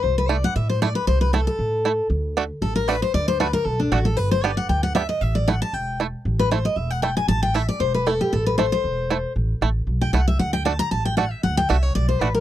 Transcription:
X:1
M:4/4
L:1/8
Q:"Swing" 1/4=232
K:Ador
V:1 name="Steel-string acoustic guitar"
c B d f e c d B | c B A A4- A | z4 A _B =B c | d c B _B A D F A |
B c d f g f e ^d | e d f a g2 z2 | z B c ^d e f g ^g | a g e d c B A G |
A B c c4- c | z4 z g f e | f g a _b a g f e | f g e ^c d =c B _B |]
V:2 name="Five-string banjo"
z2 [A,E] z3 [A,E] z | z2 [A,E] z3 [A,E] z | z2 [A,DF] z3 [A,DF] z | z2 [A,DF] z3 [A,DF] z |
z2 [B,DG] z3 [B,DG] z | z2 [A,E] z3 [A,E] z | z2 [A,E] z3 [A,E] z | z2 [A,E] z3 [A,E] z |
z2 [A,E] z3 [A,E] z | z2 [A,E] z3 [A,E] z | z2 [A,DF] z3 [A,DF] z | z2 [A,DF] z3 [A,DF] z |]
V:3 name="Upright bass" clef=bass
C,,4 A,,4 | C,,4 A,,4 | D,,4 A,,,4 | D,,4 B,,,2 A,,,2 |
G,,,4 D,,4 | A,,,4 E,,,4 | A,,,4 E,,,4 | A,,,4 E,,,4 |
A,,,4 E,,,4 | A,,,2 A,,,2 B,,,2 C,,2 | D,,4 A,,,4 | D,,2 C,,2 B,,,2 A,,,2 |]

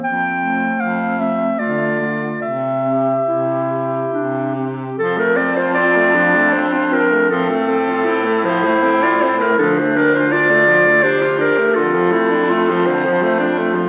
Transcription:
X:1
M:3/4
L:1/16
Q:1/4=78
K:F
V:1 name="Clarinet"
g4 f2 e2 d4 | e8- e2 z2 | A B d c d4 c2 B2 | A6 c3 d c B |
A c B c d4 c2 B2 | A6 c4 z2 |]
V:2 name="Clarinet"
z2 A,4 A,2 A,2 A,2 | z2 C2 E4 D2 C2 | z4 F2 D6 | C4 E8 |
D4 F4 G4 | F2 E2 F2 z2 F4 |]
V:3 name="Alto saxophone"
z2 C4 C2 F2 F2 | z2 G4 G4 G2 | F, A, C F C A, F, A, C F C A, | F, A, C F C A, F, A, C F C A, |
F, A, D F D A, F, A, D F D A, | D, F, A, D A, F, D, F, A, D A, F, |]
V:4 name="Baritone saxophone" clef=bass
F,,4 F,,4 D,4 | C,4 C,4 C,4 | F,,12 | A,,12 |
D,,8- D,,2 z2 | F,,12 |]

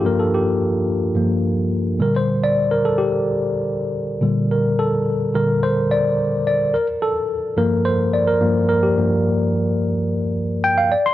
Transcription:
X:1
M:4/4
L:1/16
Q:1/4=108
K:Gdor
V:1 name="Tine electric piano"
B A G2 z8 z2 B c- | c d2 B A G8- G2 z | B2 A4 B2 c2 d4 d2 | B2 A4 B2 c2 d B3 B G- |
G8- G z3 g f d c' |]
V:2 name="Tine electric piano" clef=bass
[G,,F,B,]6 z2 [G,,F,B,]2 z4 [B,,D,G,]2- | [B,,D,G,]12- [B,,D,G,]2 [B,,D,G,]2 | z6 [B,,D,G,]2 z8 | z6 [G,,F,B,]2 z4 [G,,F,B,]2 z2 |
[G,,F,B,]6 z8 z2 |]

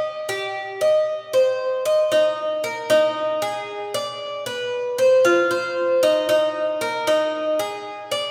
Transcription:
X:1
M:4/4
L:1/8
Q:1/4=115
K:Cm
V:1 name="Cuban tres"
e G2 e2 c2 e | [K:Eb] E2 B E2 A2 d- | d =B2 c F c2 E | E2 B E2 A2 d |]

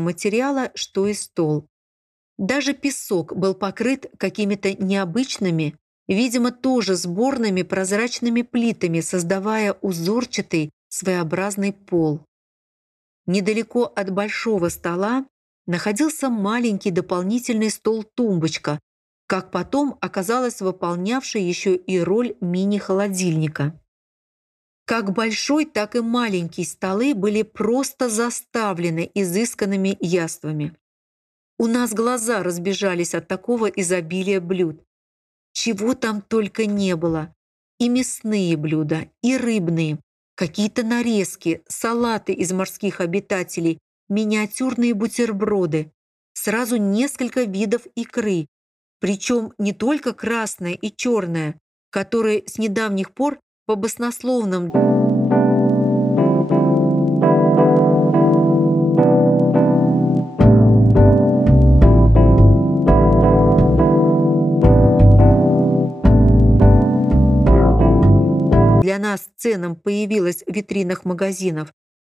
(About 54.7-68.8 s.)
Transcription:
X:1
M:4/4
L:1/16
Q:"Swing 16ths" 1/4=85
K:Am
V:1 name="Tine electric piano" clef=bass
[C,G,A,B,D]3 [C,G,A,B,D]4- [C,G,A,B,D] [D,F,G,CE] z [D,F,G,CE]4 [D,E,G,B,E]2 | [D,E,G,B,E]3 [D,E,G,B,E]4- [D,E,G,B,E] [C,E,G,B,D]3 [C,E,G,B,D]4 z | [C,G,A,B,D]3 [C,G,A,B,D]4- [C,G,A,B,D] [D,F,G,CE] z [D,F,G,CE]4 [D,E,G,B,E]2 | [D,E,G,B,E]3 [D,E,G,B,E]4- [D,E,G,B,E] [C,E,G,B,D]3 [C,E,G,B,D]4 z |
[C,G,A,B,D]3 [C,G,A,B,D]4- [C,G,A,B,D] [D,F,G,CE] z [D,F,G,CE]4 [D,E,G,B,E]2 |]
V:2 name="Upright bass" clef=bass
z16 | z16 | A,,,3 G,,, z2 C,,2 A,,,3 G,,, z2 A,,,2- | A,,,2 B,,, z4 z A,,, z G,,,2 z4 |
A,,,3 G,,, z2 C,,2 A,,,3 G,,, z2 A,,,2 |]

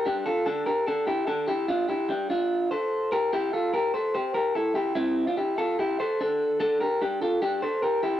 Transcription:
X:1
M:4/4
L:1/16
Q:1/4=146
K:Cmix
V:1 name="Clean electric guitar"
[DG]2 [FA]2 [DA]2 [GB]2 [DA]2 [EG]2 [DA]2 [EG]2 | [DF]2 [EG]2 [DG]2 [DF]4 [Ac]4 [GB]2 | [EG]2 [FA]2 [GB]2 [Ac]2 [Gc]2 [GB]2 [EA]2 [EG]2 | [CE]3 [DF] [EG]2 [FA]2 [EG]2 [Ac]2 [DA]4 |
[DA]2 [GB]2 [DG]2 [FA]2 [DG]2 [Ac]2 [GB]2 [EG]2 |]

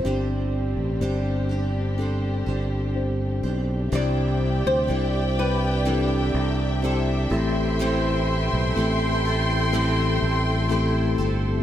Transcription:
X:1
M:4/4
L:1/16
Q:1/4=62
K:C
V:1 name="Nylon-string guitar"
c12 z4 | d3 c3 B6 A4 | c8 z8 |]
V:2 name="String section"
[G,CDG]16 | [Gdeg]12- [Gdeg]2 [Agc']2- | [Agc']16 |]
V:3 name="Tine electric piano"
[CDGc]4 [CDGc]4 [CDGA]4 [CDGc]4 | [CDEGc]4 [CDEGd]4 [CDEGA]4 [CDEGc]2 [A,CEGA]2- | [A,CEGA]4 [A,CEGA]4 [A,CEGA]4 [A,CEGA]4 |]
V:4 name="Tine electric piano" clef=bass
G,,6 z8 z2 | C,6 z8 A,,2- | A,,4 z12 |]
V:5 name="Steel-string acoustic guitar"
[G,DGc]4 [G,DGc]2 [DGc]2 [G,DGc]2 [DGc]4 [DGc]2 | [C,E,G,DEc]4 [G,DE]4 [C,E,G,DE]4 [G,DEc]2 [G,CEA]2 | [A,,E,G,CEA]4 [G,CEA]2 [G,CEA]2 [A,,E,G,CEA]4 [G,CEA]2 [G,CEA]2 |]
V:6 name="French horn section"
z16 | [G,G]6 z2 [D,D]4 z2 [E,E]2- | [E,E]12- [E,E]2 z2 |]
V:7 name="Fingered electric bass" clef=bass
G,,,3 A,,, G,,,6 G,,,4 B,,,2 | C,,3 D,, C,,6 C,,4 A,,,2- | A,,,3 B,,, A,,,6 A,,,4 G,,,2 |]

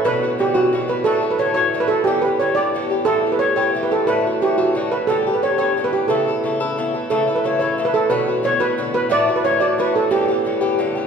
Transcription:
X:1
M:6/8
L:1/16
Q:3/8=119
K:Amix
V:1 name="Steel pan"
B4 G2 F4 B2 | A3 B c2 c3 B A2 | G2 B2 c2 d6 | A3 B c2 c3 B A2 |
B4 G2 F4 B2 | A3 B c2 c3 B G2 | A8- A2 z2 | A3 B c2 c3 B A2 |
B4 c2 B4 B2 | d3 B c2 d2 B2 A2 | G8 z4 |]
V:2 name="Bouzouki"
[B,,D,B,F]2 [D,B,F]2 [B,,D,B,F]2 [B,,D,B,F]2 [B,,D,B,F]2 [D,B,F]2 | [A,,D,A,F]2 [D,A,F]2 [A,,D,A,F]2 [A,,D,A,F]2 [A,,D,A,F]2 [D,A,F]2 | [G,,D,B,G]2 [D,B,G]2 [G,,D,B,G]2 [G,,D,B,G]2 [G,,D,B,G]2 [D,B,G]2 | [G,,E,B,G]2 [E,B,G]2 [G,,E,B,G]2 [G,,E,B,G]2 [G,,E,B,G]2 [E,B,G]2 |
[A,,D,A,F]2 [D,A,F]2 [A,,D,A,F]2 [A,,D,A,F]2 [A,,D,A,F]2 [D,A,F]2 | [G,,D,B,G]2 [D,B,G]2 [G,,D,B,G]2 [G,,D,B,G]2 [G,,D,B,G]2 [D,B,G]2 | [C,B,EA]2 [B,EA]2 [C,B,EA]2 [C,B,EA]2 [C,B,EA]2 [B,EA]2 | [C,A,EA]2 [A,EA]2 [C,A,EA]2 [C,A,EA]2 [C,A,EA]2 [A,EA]2 |
[B,,D,B,F]2 [D,B,F]2 [B,,D,B,F]2 [B,,D,B,F]2 [B,,D,B,F]2 [D,B,F]2 | [A,,D,A,F]2 [D,A,F]2 [A,,D,A,F]2 [A,,D,A,F]2 [A,,D,A,F]2 [D,A,F]2 | [G,,D,B,G]2 [D,B,G]2 [G,,D,B,G]2 [G,,D,B,G]2 [G,,D,B,G]2 [D,B,G]2 |]
V:3 name="Harmonium" clef=bass
[A,,E,]12- | [A,,E,]12- | [A,,E,]12 | [A,,E,]12- |
[A,,E,]12- | [A,,E,]12- | [A,,E,]12 | [A,,E,]12- |
[A,,E,]12- | [A,,E,]12- | [A,,E,]12 |]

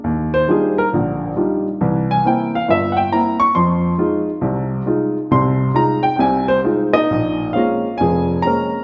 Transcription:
X:1
M:4/4
L:1/8
Q:"Swing" 1/4=136
K:Fm
V:1 name="Grand piano"
z c A B z4 | z a g f =e [_g=g] b d' | c'3 z4 z | c'2 b g [ga] c z [Ee]- |
[K:Bbm] [Ee]2 [Ff]2 [Aa]2 [Bb]2 |]
V:2 name="Grand piano"
E,,2 [G,=DEF] z [B,,,=D,]2 [G,DEF] z | [C,,=E,]2 [B,C=E] z G,,,2 [B,CE] z | [F,,F,]2 [A,EF] z [C,,C,]2 [A,EF] z | [C,,C,]2 [A,EF] z [C,,C,]2 [A,EF] z |
[K:Bbm] [B,,,B,,]2 [A,B,CD] z [F,,,F,,]2 [A,B,CD] z |]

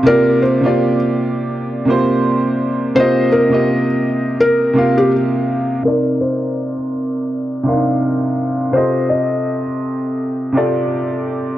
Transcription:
X:1
M:4/4
L:1/16
Q:"Swing 16ths" 1/4=83
K:Cdor
V:1 name="Felt piano"
B2 c3 z8 z3 | c2 B3 z3 B3 G z4 | B2 c3 z8 z3 | c2 e3 z8 z3 |]
V:2 name="Upright piano"
[C,B,FGd]2 z [C,B,FGd]4- [C,B,FGd] z2 [C,B,FGc]4 z2 | [C,B,FGe]2 z [C,B,FGe]4- [C,B,FGe] z2 [C,B,FGf]4 z2 | [C,CEBd]6 z4 [C,CDEBf]4 z2 | [C,CFGAe]6 z4 [C,CFGAd]4 z2 |]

